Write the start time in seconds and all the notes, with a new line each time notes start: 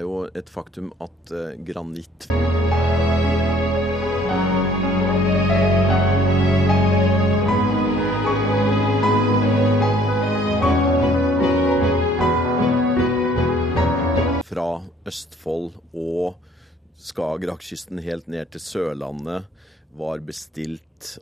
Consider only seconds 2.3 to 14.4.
Already playing: E1 E2 E3 G#3 A#3 C#4 G#4 C#5 G#5 A#5
2.44 G#4
2.71 E2 G#3 E5 G#5
2.97 E3
3.24 C#4
3.49 G#4 C#5
3.76 C#5
3.91 B4
4.02 G#4
4.13 F#2
4.18 G#3
4.22 C#4
4.27 F#2 F#3 G#3 G#4 F#5
4.31 F#1 F#2 A#4
4.56 C#3
4.71 G#4
4.83 C#4
5.09 G#4 D#5
5.35 C#5
5.50 E3 E5
5.62 G#4
5.89 F#2 F#3 C#5 F#5
6.15 C#3
6.29 E5
6.40 C#4
6.66 G#3 G#4 D#5 G#5
6.94 C#5
7.08 C#5
7.20 G#4
7.29 G#2
7.33 G#3
7.38 B3
7.42 G#2 G#4
7.47 G#1 G#2 B3 G#4 B4 B5
7.72 D#3
7.87 A#4
7.98 B3
8.23 C#4 G#4 C#6
8.50 B4
8.77 G#4
9.01 G#2 B3 B4 B5
9.29 D#3
9.41 C#5
9.55 B3
9.80 G#3 G#4 B4 G#5
10.08 B4
10.22 D#5
10.35 G#4
10.45 E2
10.50 F#3
10.54 B3
10.59 E1 E2 G#3 C#4 F#4 G#4 B4 C#6
10.63 E2 C#5
10.87 B2
11.01 E1 E2 G#3 F#4 B4
11.14 B3
11.40 E1 E2 G#3 F#4 A#4 B4
11.66 B4
11.79 E1 E2 G#3 F#4 G#4 B4
11.92 G#4
12.18 E1 E2 G#3 B3 F#4 B4 B5
12.45 B2
12.57 E1 E2 G#3 F#4 C#5
12.62 B4
12.70 B3
12.97 E1 E2 G#3 F#4 B4
13.23 B4
13.36 E1 E2 G#3 F#4 G#4 B4
13.49 G#4
13.59 E2
13.63 G#3
13.67 C#4
13.72 E1 E2 G#4 C#5
13.76 E2 A#2 G#3 G#4 A#5
14.01 E3
14.15 E1 E2 G#3 G#4 B4 C#5
14.27 C#4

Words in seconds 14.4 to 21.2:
fra Østfold og Skagerrakkysten helt ned til Sørlandet var bestilt